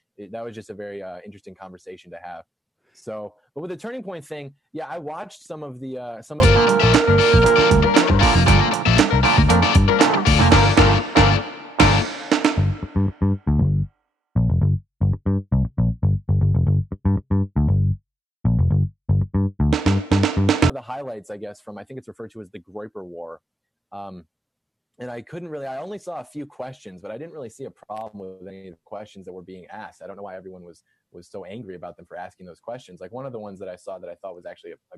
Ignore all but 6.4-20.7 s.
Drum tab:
CC |----------------|----------------|x---------x-----|----------------|
HH |x-x-x-o-x-x-x-o-|x-x-x-o-x-x-x-o-|----------------|----------------|
SD |----o----o--o--o|----o----o--o--o|o-o--o----o---oo|----------------|
BD |o------o--o--oo-|o------o--o---o-|o-o--o----o-----|----------------|

CC |----------------|----------------|----------------|
HH |----------------|----------------|----------------|
SD |----------------|----------------|--------oo-oo-oo|
BD |----------------|----------------|----------------|